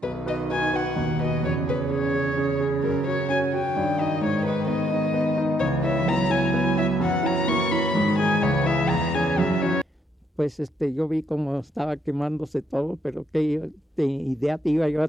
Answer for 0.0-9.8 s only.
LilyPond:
<<
  \new Staff \with { instrumentName = "Violin" } { \time 3/4 \key cis \dorian \tempo 4 = 128 b'8 dis''8 gis''8 fis''4 dis''8 | cis''8 b'8 cis''4. r8 | ais'8 cis''8 gis''8 g''4 dis''8 | cis''8 b'8 dis''4. r8 |
cis''8 e''8 ais''8 gis''4 e''8 | fis''8 ais''8 cis'''8 b''4 gis''8 | cis''8 e''8 ais''8 gis''8 e''8 cis''8 | }
  \new Staff \with { instrumentName = "Grand piano" } { \time 3/4 \key cis \dorian b,,8 <fis' b'>8 <dis' fis' b'>8 <fis' b'>8 dis,8 <fis' b'>8 | e,8 <gis' cis''>8 <cis' gis' cis''>8 <gis' cis''>8 <cis' gis' cis''>8 <gis' cis''>8 | fis,8 <fis' cis''>8 <cis' fis' cis''>8 <fis' cis''>8 g,8 <dis' dis''>8 | gis,8 <dis' dis''>8 <b dis' dis''>8 <dis' dis''>8 <b dis' dis''>8 <dis' dis''>8 |
cis,8 <e' cis''>8 <b e' cis''>8 <e' cis''>8 <b e' cis''>8 <e' cis''>8 | fis,8 <e' cis''>8 <ais e' cis''>8 <e' cis''>8 gis,8 <dis' gis'>8 | cis,8 <e' gis'>8 e,8 <cis' gis'>8 fis,8 <cis' fis'>8 | }
  \new Staff \with { instrumentName = "Cello" } { \clef bass \time 3/4 \key cis \dorian dis2 b,4 | cis2.~ | cis2 dis4~ | dis2. |
e4 fis2 | e2 dis4 | e4 e4 fis8 e8 | }
>>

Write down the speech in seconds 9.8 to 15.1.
pues este, yo vi cómo estaba quemándose todo, pero qué idea te iba yo a